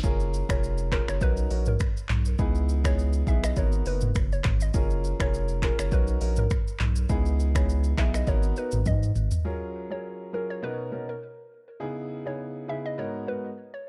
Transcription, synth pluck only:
0.50 0.61 C#5 medium
0.93 1.06 A#4 medium
1.09 1.20 C#5 medium
1.22 1.36 B4 loud
1.68 1.79 A#4 medium
2.86 2.96 C#5 medium
3.28 3.41 E5 medium
3.44 3.55 D#5 medium
3.58 3.71 C#5 medium
3.87 4.00 B4 medium
4.33 4.43 C#5 medium
4.62 4.73 D#5 medium
5.21 5.32 C#5 medium
5.64 5.77 A#4 medium
5.80 5.90 C#5 medium
5.93 6.06 B4 medium
6.39 6.49 A#4 medium
7.56 7.67 C#5 medium
7.99 8.12 E5 medium
8.15 8.26 D#5 medium
8.28 8.42 C#5 medium
8.58 8.71 B4 medium
8.87 9.29 D#5 medium
9.92 10.02 C#5 medium
10.34 10.47 A#4 medium
10.50 10.61 C#5 medium
10.63 10.77 B4 loud
11.09 11.20 A#4 medium
12.27 12.38 C#5 medium
12.69 12.83 E5 medium
12.86 12.96 D#5 medium
12.99 13.12 C#5 medium
13.28 13.42 B4 medium
13.74 13.85 C#5 medium

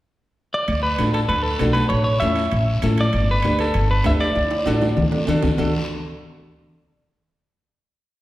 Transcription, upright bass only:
0.68 0.93 D2 medium
0.98 1.23 A1 medium
1.29 1.54 D2 medium
1.60 1.85 B1 medium
1.90 2.15 A1 medium
2.21 2.46 E2 medium
2.52 2.77 A1 medium
2.83 3.07 A1 medium
3.14 3.38 G1 medium
3.45 3.69 D2 medium
3.75 3.99 G1 medium
4.06 4.30 D2 medium
4.36 4.61 D2 medium
4.66 4.91 A1 medium
4.97 5.22 D2 medium
5.28 5.41 E2 medium
5.43 5.57 D2 medium
5.58 5.72 D2 medium

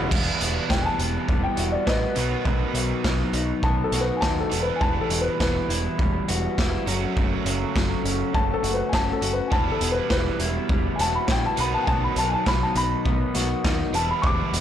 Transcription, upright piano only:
0.70 0.84 G5 medium
0.82 0.85 G#5 medium
0.82 1.42 A5 medium
1.43 1.72 G5 medium
1.72 1.86 D5 medium
1.87 3.01 B4 medium
1.87 3.02 D#5 medium
3.63 3.83 A5 medium
3.84 4.03 A4 medium
4.01 4.21 B4 medium
4.17 4.21 G#5 medium
4.21 4.41 A5 medium
4.40 4.60 A4 medium
4.63 4.81 B4 medium
4.76 4.80 G#5 medium
4.81 5.00 A5 loud
5.01 5.20 A4 medium
5.21 5.39 B4 medium
5.40 5.69 B4 medium
8.34 8.54 A5 medium
8.54 8.73 A4 medium
8.74 8.93 B4 medium
8.89 8.93 G#5 medium
8.94 9.13 A5 loud
9.13 9.32 A4 medium
9.33 9.52 B4 medium
9.48 9.52 G#5 medium
9.52 9.71 A5 medium
9.72 9.91 A4 medium
9.92 10.09 B4 medium
10.11 10.40 B4 loud
10.96 10.99 G#5 medium
11.01 11.14 A5 loud
11.15 11.29 B5 medium
11.31 11.44 G5 medium
11.46 11.59 A5 medium
11.60 11.73 B5 medium
11.74 11.86 A5 medium
11.83 11.87 G#5 medium
11.88 12.02 A5 loud
12.04 12.17 B5 medium
12.18 12.32 A5 medium
12.29 12.32 G#5 medium
12.34 12.47 A5 medium
12.48 12.61 B5 medium
12.63 12.76 A5 medium
12.77 13.34 B5 loud
13.95 14.08 A5 medium
14.11 14.24 B5 medium
14.22 14.25 C#6 medium
14.27 14.61 D6 medium

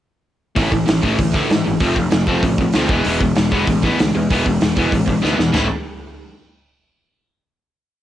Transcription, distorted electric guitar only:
0.55 0.70 A2 medium
0.55 0.71 E3 loud
0.55 0.72 A3 medium
0.71 0.85 A2 medium
0.71 0.86 E3 medium
0.86 1.01 A2 medium
0.86 1.02 E3 medium
1.02 1.17 A2 medium
1.02 1.17 E3 loud
1.02 1.19 A3 medium
1.18 1.32 A2 medium
1.18 1.33 E3 medium
1.34 1.49 A2 loud
1.34 1.50 E3 loud
1.34 1.50 A3 loud
1.50 1.64 A2 medium
1.50 1.65 E3 medium
1.65 1.80 A2 medium
1.65 1.80 E3 medium
1.80 1.95 F3 loud
1.80 1.95 A3 loud
1.80 1.97 C4 loud
1.96 2.10 F3 medium
1.96 2.11 A3 medium
2.12 2.26 F3 medium
2.12 2.27 A3 medium
2.28 2.43 F3 medium
2.28 2.43 A3 medium
2.28 2.43 C4 medium
2.45 2.58 F3 medium
2.45 2.59 A3 medium
2.61 2.74 F3 medium
2.61 2.74 A3 medium
2.75 2.90 F3 medium
2.75 2.90 A3 medium
2.75 2.91 C4 medium
2.90 3.05 E3 medium
2.90 3.05 G#3 loud
2.90 3.06 B3 loud
3.06 3.20 E3 loud
3.06 3.21 G#3 loud
3.06 3.21 B3 loud
3.21 3.35 E3 medium
3.21 3.35 G#3 medium
3.36 3.50 E3 medium
3.36 3.51 G#3 medium
3.51 3.65 E3 medium
3.51 3.66 G#3 medium
3.51 3.67 B3 medium
3.67 3.81 E3 medium
3.67 3.82 G#3 medium
3.84 3.98 E3 medium
3.84 3.99 G#3 medium
3.84 3.99 B3 loud
3.99 4.13 E3 medium
3.99 4.13 G#3 medium
4.15 4.28 E3 medium
4.15 4.29 G#3 medium
4.31 4.45 E3 medium
4.31 4.45 G#3 medium
4.31 4.46 B3 loud
4.46 4.60 E3 medium
4.46 4.60 G#3 medium
4.63 4.76 E3 medium
4.63 4.76 G#3 medium
4.77 4.91 E3 medium
4.77 4.92 G#3 medium
4.77 4.92 B3 loud
4.94 5.07 E3 medium
4.94 5.07 G#3 medium
5.09 5.21 E3 medium
5.09 5.22 G#3 medium
5.22 5.37 E3 medium
5.22 5.37 G#3 medium
5.22 5.38 B3 medium
5.38 5.52 E3 medium
5.38 5.52 G#3 medium
5.53 5.66 A2 medium
5.53 5.66 E3 loud
5.53 5.66 A3 medium
5.53 5.66 C4 loud
5.53 5.67 E4 loud

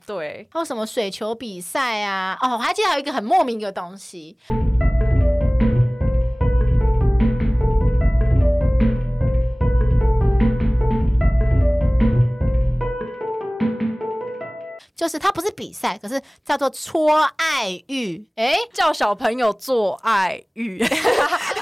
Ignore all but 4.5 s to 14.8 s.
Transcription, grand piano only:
4.81 5.18 E5 loud
5.21 5.36 D5 medium
5.41 5.56 C5 medium
5.61 5.98 B4 medium
6.01 6.16 C5 medium
6.41 6.78 B4 loud
6.81 6.96 A4 medium
7.01 7.16 G4 medium
7.21 7.58 B4 medium
7.61 7.76 A4 medium
7.81 7.96 B4 medium
8.01 8.38 E5 medium
8.41 8.56 D5 medium
8.61 8.76 C5 medium
8.81 9.18 B4 medium
9.21 9.36 C5 medium
9.61 9.98 B4 loud
10.01 10.16 A4 medium
10.21 10.36 G4 medium
10.41 10.78 B4 medium
10.81 10.96 A4 medium
11.21 11.58 E5 loud
11.61 11.76 D5 medium
11.81 11.96 C5 medium
12.01 12.38 B4 medium
12.41 12.56 C5 medium
12.81 13.18 B4 loud
13.21 13.36 A4 medium
13.41 13.56 G4 medium
13.61 13.98 B4 medium
14.01 14.16 A4 medium
14.21 14.36 B4 medium
14.41 14.78 E5 medium

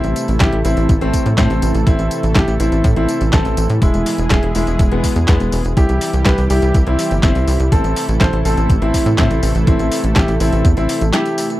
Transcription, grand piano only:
0.00 0.23 C4 medium
0.00 0.23 E4 loud
0.41 0.56 E4 medium
0.41 0.56 G4 medium
0.65 0.89 C4 medium
0.65 0.89 E4 loud
1.01 1.25 A3 medium
1.01 1.25 C4 medium
1.38 1.70 A3 medium
1.38 1.70 C4 loud
1.87 2.18 C4 medium
1.87 2.18 E4 loud
2.36 2.51 E4 medium
2.36 2.51 G4 medium
2.60 2.84 C4 medium
2.60 2.84 E4 loud
2.96 3.20 C4 medium
2.96 3.20 E4 medium
3.33 3.65 C4 medium
3.33 3.65 A4 medium
3.82 4.14 G#3 medium
3.82 4.14 E4 medium
4.31 4.47 E4 medium
4.31 4.47 G#4 medium
4.55 4.79 G#3 medium
4.55 4.79 E4 medium
4.92 5.15 G#3 medium
4.92 5.15 B3 loud
5.28 5.60 G#3 medium
5.28 5.60 B3 medium
5.77 6.09 E4 medium
5.77 6.09 G4 loud
6.26 6.42 G4 medium
6.26 6.42 B4 medium
6.50 6.74 E4 medium
6.50 6.74 G4 medium
6.87 7.11 C4 medium
6.87 7.11 E4 medium
7.23 7.55 C4 medium
7.23 7.55 E4 medium
7.72 8.04 C4 medium
7.72 8.04 A4 loud
8.21 8.37 A4 medium
8.21 8.37 C5 medium
8.45 8.69 C4 medium
8.45 8.69 A4 medium
8.82 9.06 C4 medium
8.82 9.06 E4 medium
9.18 9.50 C4 medium
9.18 9.50 E4 medium
9.67 9.99 C4 medium
9.67 9.99 E4 loud
10.16 10.32 E4 medium
10.16 10.32 G4 medium
10.40 10.64 C4 medium
10.40 10.64 E4 medium
10.77 11.01 C4 medium
10.77 11.01 E4 loud
11.14 11.45 E4 medium
11.14 11.45 G4 medium

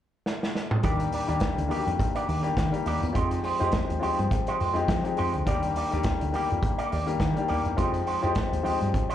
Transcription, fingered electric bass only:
0.84 1.06 D#2 medium
1.29 1.38 D#2 medium
1.58 1.68 D2 medium
1.87 1.97 F2 medium
2.29 2.51 D#2 medium
2.57 2.70 D#3 medium
2.86 2.98 D#2 medium
3.03 3.13 E2 medium
3.16 3.38 F2 medium
3.61 3.71 F2 medium
3.90 4.00 D#2 medium
4.19 4.29 G2 medium
4.61 4.82 F2 medium
4.89 5.01 F3 loud
5.19 5.31 F2 medium
5.35 5.45 D2 medium
5.47 5.69 D#2 medium
5.93 6.02 D#2 medium
6.22 6.31 D2 medium
6.52 6.61 F2 medium
6.93 7.14 D#2 medium
7.20 7.33 D#3 loud
7.50 7.62 D#2 medium
7.66 7.75 E2 medium
7.78 8.00 F2 medium
8.23 8.33 F2 medium
8.52 8.62 D#2 medium
8.82 8.91 G2 medium

